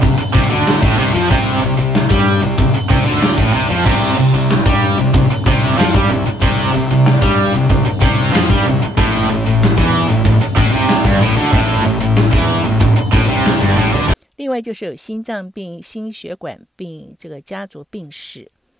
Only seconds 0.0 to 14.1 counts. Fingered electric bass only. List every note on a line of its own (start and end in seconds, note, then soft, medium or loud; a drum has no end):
0.03 0.18 C2 medium
0.18 muted fingered electric bass stroke soft
0.35 0.49 C2 medium
0.50 0.80 D2 medium
0.83 0.97 A1 loud
0.97 1.12 C2 loud
1.13 1.29 F2 loud
1.31 1.60 C2 medium
1.62 1.77 C2 medium
1.78 2.08 C2 medium
2.11 2.40 G2 loud
2.42 2.57 C2 medium
2.59 2.73 C2 medium
2.74 muted fingered electric bass stroke soft
2.90 3.05 C2 medium
3.07 3.37 D2 medium
3.38 3.53 A1 loud
3.54 3.69 C2 loud
3.70 3.85 F2 loud
3.86 4.16 C2 medium
4.18 4.33 C2 medium
4.34 4.64 C2 medium
4.66 4.96 G2 medium
4.98 5.13 C2 medium
5.14 5.29 C2 medium
5.30 muted fingered electric bass stroke soft
5.46 5.76 C2 medium
5.78 5.93 F2 medium
5.94 6.09 G2 loud
6.10 6.25 C2 medium
6.28 muted fingered electric bass stroke soft
6.42 6.72 C2 medium
6.75 6.90 C2 medium
6.91 7.20 C2 medium
7.22 7.52 G2 medium
7.56 7.69 C2 medium
7.70 7.85 C2 medium
7.88 muted fingered electric bass stroke soft
8.02 8.32 C2 medium
8.35 8.49 F2 medium
8.50 8.65 G2 loud
8.68 8.82 C2 medium
8.84 muted fingered electric bass stroke soft
8.97 9.27 A1 medium
9.31 9.45 A1 medium
9.47 9.76 A1 medium
9.78 10.07 E2 loud
10.09 10.24 A1 medium
10.25 10.40 A1 medium
10.41 muted fingered electric bass stroke soft
10.57 10.72 A1 loud
10.73 11.03 C2 medium
11.05 11.20 G1 loud
11.20 11.36 A1 loud
11.37 11.52 D2 medium
11.53 11.83 A1 medium
11.85 12.00 A1 medium
12.01 12.31 A1 medium
12.33 12.63 E2 medium
12.65 12.80 A1 medium
12.81 12.96 A1 medium
12.97 muted fingered electric bass stroke soft
13.13 13.28 A1 medium
13.29 13.59 C2 medium
13.60 13.76 G1 loud
13.77 13.92 A1 loud
13.93 14.08 D2 medium
14.08 14.14 A1 medium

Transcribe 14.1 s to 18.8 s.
另外就是有心脏病、心血管病这个家族病史，